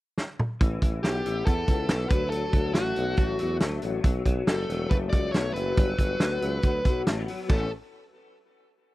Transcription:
0.18 snare medium
0.39 mid tom medium
0.61 0.79 A1 medium
0.61 0.81 E3 medium
0.61 kick loud
0.61 closed hi-hat medium
0.82 1.00 A1 medium
0.82 1.24 E3 medium
0.82 kick medium
0.82 closed hi-hat medium
1.03 1.22 B1 medium
1.03 1.45 B3 soft
1.03 1.43 G4 medium
1.03 snare medium
1.03 closed hi-hat medium
1.25 1.43 A1 medium
1.25 1.66 E3 medium
1.25 closed hi-hat medium
1.46 1.65 E2 medium
1.46 1.88 B3 medium
1.46 2.09 A4 medium
1.46 kick medium
1.46 closed hi-hat medium
1.67 1.91 C#2 medium
1.67 2.10 E3 medium
1.67 kick medium
1.67 closed hi-hat medium
1.89 2.08 B1 medium
1.89 2.15 B3 soft
1.89 snare loud
1.89 closed hi-hat medium
2.09 2.47 D2 medium
2.09 2.31 F#3 medium
2.09 2.29 B4 medium
2.09 kick loud
2.09 closed hi-hat medium
2.30 2.53 F#3 medium
2.30 2.71 A4 medium
2.30 closed hi-hat medium
2.53 2.72 D2 medium
2.53 2.96 F#3 medium
2.53 kick medium
2.53 closed hi-hat medium
2.73 2.94 A1 medium
2.73 3.17 A3 medium
2.73 3.56 F#4 medium
2.73 snare loud
2.73 closed hi-hat medium
2.96 3.15 B1 medium
2.96 3.39 F#3 medium
2.96 closed hi-hat medium
3.17 3.36 A1 medium
3.17 3.61 A3 medium
3.17 kick medium
3.17 closed hi-hat medium
3.39 3.59 E2 medium
3.39 3.82 F#3 medium
3.39 closed hi-hat medium
3.60 3.80 D2 medium
3.60 4.08 A3 medium
3.60 snare loud
3.60 closed hi-hat medium
3.82 4.01 A1 medium
3.82 4.03 F#3 soft
3.82 closed hi-hat medium
4.04 4.22 B1 medium
4.04 4.25 F#3 medium
4.04 kick loud
4.04 closed hi-hat medium
4.26 4.44 B1 medium
4.26 4.69 F#3 medium
4.26 kick medium
4.26 closed hi-hat medium
4.47 4.65 F#1 medium
4.47 4.58 G3 medium
4.47 4.88 A4 medium
4.47 snare loud
4.47 closed hi-hat medium
4.58 4.89 A3 soft
4.69 4.87 E1 medium
4.69 5.12 F#3 medium
4.69 closed hi-hat medium
4.90 5.09 F#1 medium
4.90 5.33 A3 medium
4.90 4.96 B4 medium
4.90 kick medium
4.90 closed hi-hat medium
5.09 5.31 C#2 medium
5.09 5.54 F#3 medium
5.09 5.32 D5 loud
5.09 kick medium
5.09 closed hi-hat medium
5.32 5.52 B1 medium
5.32 5.81 A3 medium
5.32 5.53 C#5 loud
5.32 snare loud
5.32 closed hi-hat medium
5.54 5.73 F#1 medium
5.54 5.76 F#3 medium
5.54 7.02 B4 medium
5.54 closed hi-hat medium
5.77 5.95 G1 loud
5.77 5.98 F#3 medium
5.77 kick loud
5.77 closed hi-hat medium
5.98 6.17 G1 medium
5.98 6.41 F#3 medium
5.98 kick medium
5.98 closed hi-hat medium
6.20 6.38 D2 medium
6.20 6.64 B3 soft
6.20 snare loud
6.20 closed hi-hat medium
6.42 6.60 C#2 loud
6.42 6.84 F#3 medium
6.42 closed hi-hat medium
6.63 6.82 D2 medium
6.63 7.07 B3 medium
6.63 kick medium
6.63 closed hi-hat medium
6.85 7.03 B1 medium
6.85 7.28 F#3 medium
6.85 kick medium
6.85 closed hi-hat medium
7.07 7.26 A1 medium
7.07 7.18 A3 medium
7.07 snare loud
7.07 closed hi-hat medium
7.18 7.50 B3 medium
7.28 7.50 F#3 soft
7.28 open hi-hat medium
7.49 7.70 A1 medium
7.49 7.67 E3 medium
7.49 7.68 B3 medium
7.49 7.68 C#4 medium
7.49 7.70 A4 medium
7.49 kick loud
7.49 crash medium

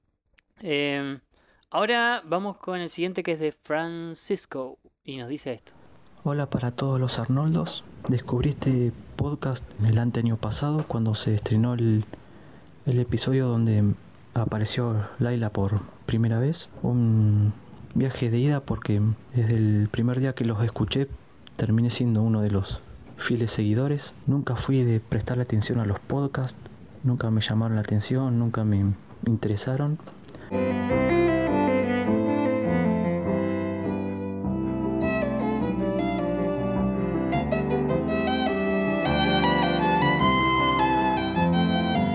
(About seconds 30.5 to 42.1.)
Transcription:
30.50 30.89 G2 medium
30.50 30.87 B3 soft
30.50 30.72 C4 medium
30.50 30.87 F4 soft
30.50 30.88 G4 soft
30.50 30.92 B4 soft
30.71 30.91 B3 medium
30.89 31.47 C2 medium
30.89 31.11 C4 medium
30.89 31.44 C4 soft
30.89 31.45 E4 soft
30.89 31.45 G4 soft
30.89 31.50 C5 soft
31.10 31.30 F4 medium
31.28 31.48 E4 medium
31.47 32.05 G2 soft
31.47 32.03 B3 soft
31.47 31.69 D4 medium
31.47 32.03 F4 soft
31.47 32.03 A4 soft
31.47 32.06 B4 soft
31.68 31.86 C4 medium
31.87 32.06 B3 medium
32.07 32.63 A2 medium
32.07 32.14 A3 medium
32.07 32.61 C4 soft
32.07 32.61 E4 soft
32.07 32.62 A4 soft
32.07 32.61 C5 soft
32.27 32.47 D4 medium
32.46 32.65 C4 medium
32.64 33.23 F2 medium
32.64 32.87 B3 medium
32.64 33.20 C4 soft
32.64 33.21 F4 soft
32.64 33.21 A4 soft
32.64 33.23 C5 soft
32.85 33.06 A3 medium
33.04 33.24 F3 medium
33.24 33.82 G2 soft
33.24 33.83 E3 medium
33.24 33.80 C4 soft
33.24 33.81 E4 soft
33.24 33.81 G4 soft
33.24 33.83 C5 soft
33.84 34.42 G2 soft
33.84 34.40 B3 soft
33.84 34.40 D4 soft
33.84 34.41 G4 soft
33.84 34.24 B4 soft
34.44 35.00 C2 soft
34.44 35.63 A3 soft
34.44 35.04 E4 soft
34.63 34.95 C4 soft
34.84 35.01 E4 soft
34.84 35.01 G4 soft
35.02 35.59 C2 soft
35.02 35.62 C4 soft
35.02 35.23 E5 medium
35.22 35.53 A3 soft
35.22 35.43 D5 medium
35.41 35.59 D4 soft
35.41 35.59 F4 soft
35.41 35.61 A4 medium
35.61 36.73 B1 soft
35.61 36.19 G3 soft
35.61 36.19 E4 soft
35.61 35.69 B4 medium
35.80 36.11 G3 soft
35.80 36.01 D5 medium
35.99 36.30 D4 soft
35.99 36.20 F5 medium
36.17 36.37 F3 soft
36.17 37.35 D4 medium
36.17 36.49 F4 soft
36.17 36.77 D5 medium
36.37 36.45 F3 soft
36.37 36.69 G3 soft
36.56 36.76 B2 soft
36.56 36.74 G3 soft
36.75 37.32 C2 medium
36.75 36.83 G3 soft
36.95 37.16 F3 soft
36.95 37.26 G3 soft
37.14 37.35 E3 soft
37.14 37.31 C4 soft
37.14 37.32 E4 soft
37.32 37.89 D2 soft
37.32 37.92 D3 medium
37.32 37.90 B3 medium
37.32 37.40 F5 medium
37.52 37.83 G3 soft
37.52 37.60 E5 medium
37.70 37.89 B3 soft
37.70 37.89 G4 soft
37.70 37.78 B4 medium
37.89 39.02 E2 medium
37.89 38.49 A3 medium
37.89 38.49 C4 medium
37.89 37.97 C5 medium
38.09 38.41 G3 soft
38.09 38.29 E5 medium
38.27 38.60 C4 soft
38.27 38.48 G5 medium
38.46 39.04 G3 medium
38.46 40.19 D4 medium
38.46 38.79 G4 soft
38.46 39.07 E5 medium
38.67 38.98 G3 soft
38.87 39.06 E3 soft
39.05 40.17 D2 medium
39.05 40.21 F3 medium
39.05 39.45 G5 medium
39.24 39.55 G3 soft
39.43 39.74 B3 soft
39.43 39.64 B5 medium
39.62 39.93 F4 soft
39.62 39.81 G5 medium
39.81 40.12 G3 soft
39.81 40.03 A5 medium
40.00 40.20 D3 soft
40.00 40.21 B5 medium
40.19 41.32 C2 medium
40.19 40.76 E3 medium
40.19 40.41 C4 medium
40.19 40.80 C6 medium
40.39 40.70 G3 soft
40.39 40.61 E4 medium
40.58 40.89 C4 soft
40.58 40.80 D4 medium
40.77 41.34 E3 medium
40.77 41.36 C4 medium
40.77 41.09 E4 soft
40.77 41.18 A5 medium
40.98 41.28 G3 soft
41.16 41.36 G2 soft
41.16 41.35 G5 medium
41.35 41.93 F2 medium
41.35 41.65 F3 soft
41.35 41.91 C4 soft
41.35 41.43 A5 medium
41.54 41.86 A3 soft
41.54 41.97 G5 medium
41.64 41.96 E3 medium
41.75 41.93 C4 soft
41.75 41.93 F4 soft
41.94 42.14 G2 medium
41.94 42.14 D3 medium
41.94 42.14 B3 soft
41.94 42.14 F5 medium

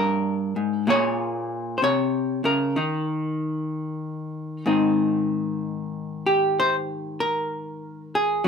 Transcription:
0.00 0.55 G2 medium
0.00 0.83 G3 soft
0.00 0.83 A#3 soft
0.00 0.84 D4 soft
0.00 0.88 A#4 medium
0.56 0.87 G#2 medium
0.87 1.81 A#2 medium
0.87 2.73 A#3 medium
0.87 2.73 F4 soft
0.87 2.45 G#4 soft
0.87 1.77 C#5 loud
1.78 1.83 C5 medium
1.82 2.44 C3 medium
1.82 2.77 C#5 loud
2.44 2.76 C#3 medium
2.44 4.66 A#4 medium
2.76 4.65 D#3 medium
2.76 4.67 D#4 soft
4.66 8.40 G#2 medium
4.66 8.44 D#3 soft
4.66 8.41 C4 soft
4.66 6.26 D#4 soft
6.26 7.51 G4 medium
6.60 6.76 C5 loud
7.20 8.13 A#4 medium
8.15 8.45 G#4 medium

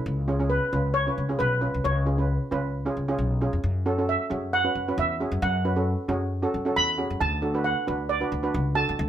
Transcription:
0.06 0.58 C#2 loud
0.28 0.35 C#4 medium
0.28 0.35 F4 medium
0.28 0.36 G#4 medium
0.39 0.60 C#4 medium
0.39 0.60 F4 medium
0.39 0.60 G#4 medium
0.50 0.96 B4 medium
0.73 1.07 C#2 medium
0.73 0.93 C#4 medium
0.73 0.93 F4 medium
0.73 0.93 B4 medium
0.94 1.41 C#5 loud
1.07 1.20 C#4 medium
1.07 1.20 F4 medium
1.07 1.21 B4 medium
1.18 1.35 C#2 medium
1.29 1.49 C#4 medium
1.29 1.49 F4 medium
1.29 1.50 G#4 medium
1.39 1.66 B1 medium
1.39 1.86 B4 medium
1.61 1.89 C#4 medium
1.61 1.89 F4 medium
1.61 1.89 B4 medium
1.74 1.82 C#2 medium
1.84 2.37 C#2 loud
1.84 2.26 C#5 medium
2.06 2.14 C#4 medium
2.06 2.14 F4 medium
2.06 2.14 G#4 medium
2.18 2.38 C#4 medium
2.18 2.39 F4 medium
2.18 2.39 B4 medium
2.51 2.86 C#2 medium
2.51 2.72 C#4 medium
2.51 2.72 F4 medium
2.51 2.72 B4 medium
2.86 2.99 C#4 medium
2.86 2.99 F4 medium
2.86 2.99 G#4 medium
2.97 3.14 C#2 medium
3.08 3.28 C#4 medium
3.08 3.28 F4 medium
3.08 3.28 G#4 medium
3.18 3.45 B1 medium
3.41 3.64 C#4 medium
3.41 3.64 F4 medium
3.41 3.64 G#4 medium
3.53 3.61 F2 medium
3.64 4.15 F#2 medium
3.86 3.93 C#4 medium
3.86 3.93 F#4 medium
3.86 3.93 A4 medium
3.98 4.18 C#4 medium
3.98 4.18 F#4 medium
3.98 4.18 A4 medium
4.09 4.55 E5 medium
4.30 4.65 F#2 medium
4.30 4.50 C#4 medium
4.30 4.51 F#4 medium
4.30 4.51 G#4 medium
4.53 4.95 F#5 loud
4.64 4.77 C#4 medium
4.64 4.77 F#4 medium
4.64 4.78 B4 medium
4.75 4.92 F#2 medium
4.88 5.08 C#4 medium
4.88 5.08 F#4 medium
4.88 5.08 B4 medium
4.98 5.24 E2 medium
4.98 5.44 E5 medium
5.20 5.47 C#4 medium
5.20 5.47 F#4 medium
5.20 5.47 G#4 medium
5.32 5.40 F#2 medium
5.42 5.94 F#2 loud
5.42 5.84 F#5 medium
5.65 5.72 C#4 medium
5.65 5.72 F#4 medium
5.65 5.72 B4 medium
5.76 5.96 C#4 medium
5.76 5.96 F#4 medium
5.76 5.96 A4 medium
6.08 6.43 F#2 medium
6.08 6.29 C#4 medium
6.08 6.29 F#4 medium
6.08 6.29 G#4 medium
6.43 6.56 C#4 medium
6.43 6.56 F#4 medium
6.43 6.56 A4 medium
6.54 6.71 F#2 medium
6.65 6.85 C#4 medium
6.65 6.86 F#4 medium
6.65 6.86 A4 medium
6.76 7.03 E2 loud
6.76 7.22 B5 loud
6.98 7.20 C#4 medium
6.98 7.20 F#4 medium
6.98 7.21 G#4 medium
7.10 7.18 F#2 medium
7.21 7.72 D2 loud
7.21 7.66 A5 loud
7.42 7.49 D4 medium
7.42 7.50 F#4 medium
7.42 7.50 A4 medium
7.54 7.74 D4 medium
7.54 7.74 F#4 medium
7.54 7.75 B4 medium
7.64 8.06 F#5 medium
7.87 8.22 D2 medium
7.87 8.07 D4 medium
7.87 8.07 F#4 medium
7.87 8.08 B4 medium
8.09 8.51 D5 medium
8.21 8.34 D4 medium
8.21 8.34 F#4 medium
8.21 8.34 B4 medium
8.32 8.49 D2 medium
8.43 8.63 D4 medium
8.43 8.63 F#4 medium
8.43 8.64 B4 medium
8.54 8.80 C#2 loud
8.75 9.03 D4 medium
8.75 9.03 F#4 medium
8.75 9.03 A4 medium
8.75 9.08 A5 loud
8.89 8.97 D2 medium
8.99 9.08 D2 loud

